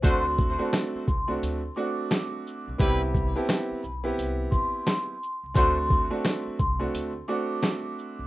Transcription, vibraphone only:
X:1
M:4/4
L:1/16
Q:"Swing 16ths" 1/4=87
K:Dmix
V:1 name="Vibraphone"
c'3 a z2 c' z3 d'6 | b3 a z2 b z3 c'6 | c'3 a z2 c' z3 d'6 |]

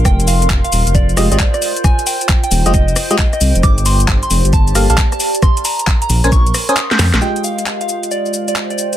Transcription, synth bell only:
X:1
M:4/4
L:1/16
Q:"Swing 16ths" 1/4=134
K:Fdor
V:1 name="Synth bell"
g z f2 z f2 z d2 z d z d2 z | a z g2 z g2 z e2 z e z e2 z | d' z c'2 z c'2 z =a2 z a z a2 z | c' z b2 z b2 z _d'2 z e' z g'2 z |
g z f2 z f2 z d2 z d z d2 z |]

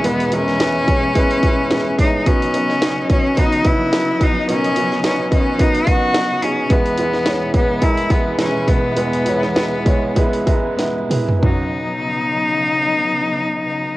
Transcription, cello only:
X:1
M:4/4
L:1/8
Q:"Swing 16ths" 1/4=108
K:B
V:1 name="Cello"
B, C6 D | C3 C D E2 D | C2 C C D F2 C | B,3 B, E B, C B,- |
B,6 z2 | D8 |]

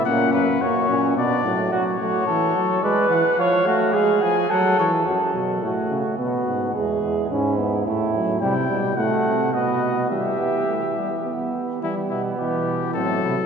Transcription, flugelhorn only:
X:1
M:3/4
L:1/8
Q:1/4=107
K:F#phr
V:1 name="Flugelhorn"
C2 F2 D2 | F F A2 B2 | c F ^G2 A2 | A2 F2 F2 |
^G2 E2 E2 | [K:Em] E2 F2 F2 | G4- G z | B,4 C E |]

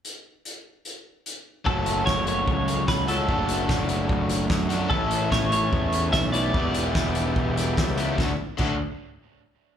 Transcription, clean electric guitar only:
X:1
M:4/4
L:1/8
Q:1/4=147
K:D
V:1 name="Clean electric guitar"
z8 | A2 c c3 B A- | A2 z6 | A2 c c3 e d- |
d2 z6 | z8 |]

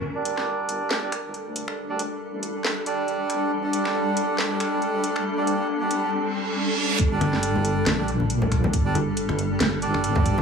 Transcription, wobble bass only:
X:1
M:4/4
L:1/8
Q:"Swing 16ths" 1/4=138
K:Cdor
V:1 name="Wobble bass" clef=bass
G,,,6 D,,2- | D,,2 A,,,2 z3 G,,, | G,,,6 D,,2- | D,,2 A,,,2 z4 |
G,,,4 B,,,4 | G,,,4 G,,,4 |]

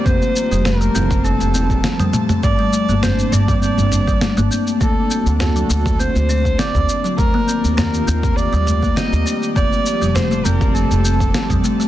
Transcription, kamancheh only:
X:1
M:4/4
L:1/16
Q:"Swing 16ths" 1/4=101
K:Gm
V:1 name="Kamancheh"
c4 B4 A6 z2 | d4 c2 d2 d6 z2 | A4 A4 c4 d3 z | B4 B4 d4 e3 z |
d4 c2 B2 A6 z2 |]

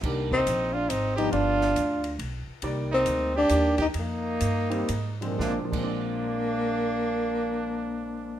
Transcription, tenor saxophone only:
X:1
M:3/4
L:1/8
Q:"Swing" 1/4=132
K:Bbmix
V:1 name="Tenor saxophone"
z C2 D C E | D4 z2 | z C2 D2 E | B,4- B, z |
B, B,4- B,- | B,6 |]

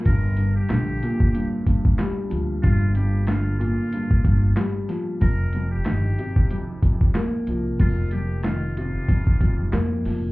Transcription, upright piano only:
X:1
M:4/4
L:1/8
Q:"Swing 16ths" 1/4=93
K:Gm
V:1 name="Upright piano" clef=bass
G,, G,, D, B,, G,, G,, G, F, | G,, G,, D, B,, G,, G,, G, F, | F,, F,, E, C, F,, F,, B, F, | F,, F,, E, C, F,, F,, B, F, |]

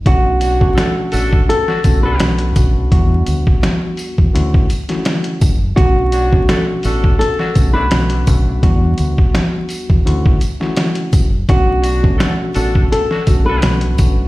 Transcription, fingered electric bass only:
X:1
M:4/4
L:1/16
Q:"Swing 16ths" 1/4=84
K:Bm
V:1 name="Fingered electric bass" clef=bass
B,,,4 z2 A,,,2 z2 B,,,2 B,,,2 B,,,2 | E,,2 D,, z4 E,, D,,2 z4 F,,,2 | B,,,4 z2 A,,,2 z2 B,,,2 B,,,2 B,,,2 | E,,2 D,, z4 E,, D,,2 z4 F,,,2 |
B,,,4 z2 A,,,2 z2 B,,,2 B,,,2 B,,,2 |]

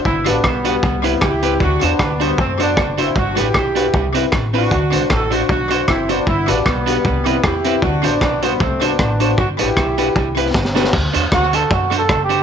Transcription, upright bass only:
X:1
M:4/4
L:1/8
Q:"Swing" 1/4=154
K:Dmix
V:1 name="Upright bass" clef=bass
G,,, A,,, B,,,2 C,,2 ^C,,2 | D,, E,, D,,2 F,,2 F,,,2 | G,,, A,,, B,,,2 C,,2 A,,,2 | D,, C,, A,,,2 B,,,2 F,,,2 |
G,,, A,,, B,,,2 C,,2 E,,2 | D,, A,,, B,,,2 C,,2 A,,,2 | G,,, A,,, B,,,2 C,,2 G,,,2 | D,, E,, D,,2 F,,2 F,,,2 |]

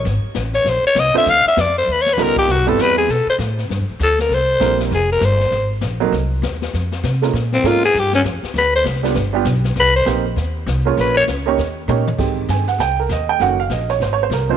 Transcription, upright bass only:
X:1
M:4/4
L:1/8
Q:"Swing" 1/4=198
K:Ab
V:1 name="Upright bass" clef=bass
A,,, z =A,,,2 B,,, z C,, z | =D,, z F,,2 ^D,,2 _D,, z | (3C,, =B,,, G,,, =E,,2 =B,, z =A,,2 | (3G,, F,, =D,, D,,2 C,,2 B,,,2 |
F,,,2 G,,,2 A,,,2 B,,,2 | C,,2 E,,2 F,,2 C,2 | B,,2 A,,2 G,,2 F,, z | =D,,2 C,,2 G,,,2 =B,,,2 |
C,,2 B,,,2 E,,2 C,,2 | B,,,2 D,,2 E,,2 B,,2 | A,,2 G,,2 C,,2 E,,2 | _G,,,2 B,,,2 A,,,2 C,,2 |]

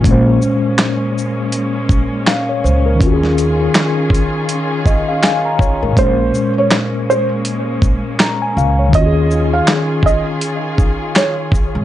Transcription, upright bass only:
X:1
M:4/4
L:1/16
Q:"Swing 16ths" 1/4=81
K:Bbm
V:1 name="Upright bass" clef=bass
B,,,2 z12 D,,2 | E,,4 z8 z3 A,,, | B,,,2 z12 D,,2 | E,,4 z8 z3 A,,, |]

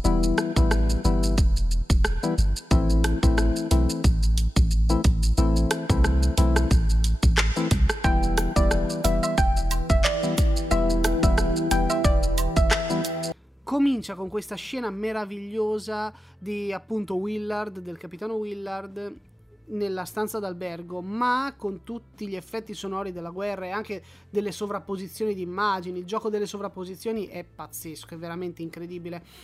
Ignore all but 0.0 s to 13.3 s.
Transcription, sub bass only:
X:1
M:4/4
L:1/16
Q:"Swing 16ths" 1/4=90
K:Em
V:1 name="Sub bass" clef=bass
E,,,2 z A,,,3 G,,,2 E,,,3 E,,,2 z G,,, z | A,,,3 A,,,2 z B,,, z A,,,3 A,,,3 A,,,2 | A,,,2 z C,,3 B,,,2 A,,,3 A,,,2 z C,, z | E,,,3 E,,,2 z =F,,, z E,,,3 F,,, z4 |
E,,,3 E,,,2 z =F,,, z E,,,3 F,,, z4 |]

